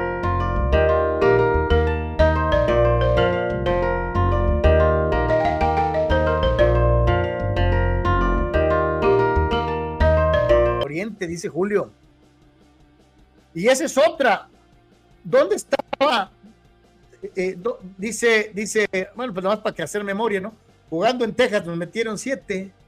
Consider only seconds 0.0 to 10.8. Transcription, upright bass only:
0, 0, Header, 1, 2, 480
1, 0, Start_track
1, 0, Tempo, 325556
1, 1069, Time_signature, 12, 3, 24, 8
1, 15974, End_track
2, 0, Start_track
2, 0, Title_t, "Upright bass"
2, 0, Program_c, 0, 32
2, 0, Note_on_c, 0, 29, 78
2, 285, Note_off_c, 0, 29, 0
2, 339, Note_on_c, 0, 29, 90
2, 827, Note_on_c, 0, 36, 83
2, 850, Note_off_c, 0, 29, 0
2, 1049, Note_off_c, 0, 36, 0
2, 1064, Note_on_c, 0, 39, 79
2, 1729, Note_off_c, 0, 39, 0
2, 1789, Note_on_c, 0, 34, 87
2, 2010, Note_off_c, 0, 34, 0
2, 2273, Note_on_c, 0, 39, 85
2, 2492, Note_off_c, 0, 39, 0
2, 2513, Note_on_c, 0, 39, 78
2, 3174, Note_off_c, 0, 39, 0
2, 3228, Note_on_c, 0, 39, 92
2, 3708, Note_on_c, 0, 34, 75
2, 3730, Note_off_c, 0, 39, 0
2, 3930, Note_off_c, 0, 34, 0
2, 3951, Note_on_c, 0, 34, 79
2, 4613, Note_off_c, 0, 34, 0
2, 4668, Note_on_c, 0, 41, 82
2, 4890, Note_off_c, 0, 41, 0
2, 5161, Note_on_c, 0, 36, 94
2, 5377, Note_off_c, 0, 36, 0
2, 5396, Note_on_c, 0, 29, 75
2, 6056, Note_off_c, 0, 29, 0
2, 6114, Note_on_c, 0, 29, 95
2, 6599, Note_on_c, 0, 38, 77
2, 6621, Note_off_c, 0, 29, 0
2, 6817, Note_off_c, 0, 38, 0
2, 6845, Note_on_c, 0, 39, 86
2, 7502, Note_off_c, 0, 39, 0
2, 7552, Note_on_c, 0, 34, 76
2, 7773, Note_off_c, 0, 34, 0
2, 8030, Note_on_c, 0, 39, 96
2, 8252, Note_off_c, 0, 39, 0
2, 8275, Note_on_c, 0, 39, 69
2, 8936, Note_off_c, 0, 39, 0
2, 8988, Note_on_c, 0, 39, 102
2, 9472, Note_on_c, 0, 34, 83
2, 9494, Note_off_c, 0, 39, 0
2, 9693, Note_off_c, 0, 34, 0
2, 9711, Note_on_c, 0, 34, 92
2, 10374, Note_off_c, 0, 34, 0
2, 10430, Note_on_c, 0, 41, 79
2, 10651, Note_off_c, 0, 41, 0
2, 10906, Note_on_c, 0, 31, 94
2, 11129, Note_off_c, 0, 31, 0
2, 11150, Note_on_c, 0, 29, 85
2, 11813, Note_off_c, 0, 29, 0
2, 11870, Note_on_c, 0, 29, 99
2, 12352, Note_on_c, 0, 38, 76
2, 12374, Note_off_c, 0, 29, 0
2, 12572, Note_off_c, 0, 38, 0
2, 12595, Note_on_c, 0, 39, 80
2, 13255, Note_off_c, 0, 39, 0
2, 13309, Note_on_c, 0, 34, 86
2, 13530, Note_off_c, 0, 34, 0
2, 13796, Note_on_c, 0, 39, 95
2, 14014, Note_off_c, 0, 39, 0
2, 14028, Note_on_c, 0, 39, 74
2, 14691, Note_off_c, 0, 39, 0
2, 14748, Note_on_c, 0, 39, 101
2, 15227, Note_on_c, 0, 34, 79
2, 15249, Note_off_c, 0, 39, 0
2, 15449, Note_off_c, 0, 34, 0
2, 15467, Note_on_c, 0, 34, 75
2, 15974, Note_off_c, 0, 34, 0
2, 15974, End_track
0, 0, End_of_file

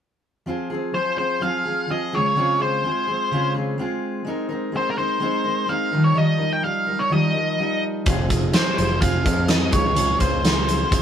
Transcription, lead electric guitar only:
0, 0, Header, 1, 2, 480
1, 0, Start_track
1, 0, Key_signature, -4, "minor"
1, 0, Tempo, 474684
1, 476, Time_signature, 4, 2, 24, 8
1, 11140, End_track
2, 0, Start_track
2, 0, Title_t, "Lead electric guitar"
2, 0, Program_c, 0, 29
2, 956, Note_on_c, 0, 72, 74
2, 1185, Note_off_c, 0, 72, 0
2, 1197, Note_on_c, 0, 72, 67
2, 1420, Note_off_c, 0, 72, 0
2, 1439, Note_on_c, 0, 77, 87
2, 1932, Note_off_c, 0, 77, 0
2, 1937, Note_on_c, 0, 75, 84
2, 2172, Note_on_c, 0, 73, 76
2, 2174, Note_off_c, 0, 75, 0
2, 2644, Note_off_c, 0, 73, 0
2, 2648, Note_on_c, 0, 72, 70
2, 3562, Note_off_c, 0, 72, 0
2, 4820, Note_on_c, 0, 72, 65
2, 4955, Note_off_c, 0, 72, 0
2, 4959, Note_on_c, 0, 70, 54
2, 5033, Note_off_c, 0, 70, 0
2, 5037, Note_on_c, 0, 72, 67
2, 5756, Note_on_c, 0, 77, 83
2, 5779, Note_off_c, 0, 72, 0
2, 6091, Note_off_c, 0, 77, 0
2, 6111, Note_on_c, 0, 73, 78
2, 6246, Note_off_c, 0, 73, 0
2, 6246, Note_on_c, 0, 75, 83
2, 6599, Note_on_c, 0, 79, 84
2, 6612, Note_off_c, 0, 75, 0
2, 6713, Note_off_c, 0, 79, 0
2, 6717, Note_on_c, 0, 77, 84
2, 7079, Note_on_c, 0, 73, 76
2, 7087, Note_off_c, 0, 77, 0
2, 7202, Note_off_c, 0, 73, 0
2, 7202, Note_on_c, 0, 75, 68
2, 7919, Note_off_c, 0, 75, 0
2, 8637, Note_on_c, 0, 72, 67
2, 8859, Note_off_c, 0, 72, 0
2, 8876, Note_on_c, 0, 72, 72
2, 9107, Note_on_c, 0, 77, 91
2, 9123, Note_off_c, 0, 72, 0
2, 9589, Note_on_c, 0, 75, 81
2, 9605, Note_off_c, 0, 77, 0
2, 9815, Note_off_c, 0, 75, 0
2, 9840, Note_on_c, 0, 73, 78
2, 10311, Note_off_c, 0, 73, 0
2, 10316, Note_on_c, 0, 72, 73
2, 11140, Note_off_c, 0, 72, 0
2, 11140, End_track
0, 0, End_of_file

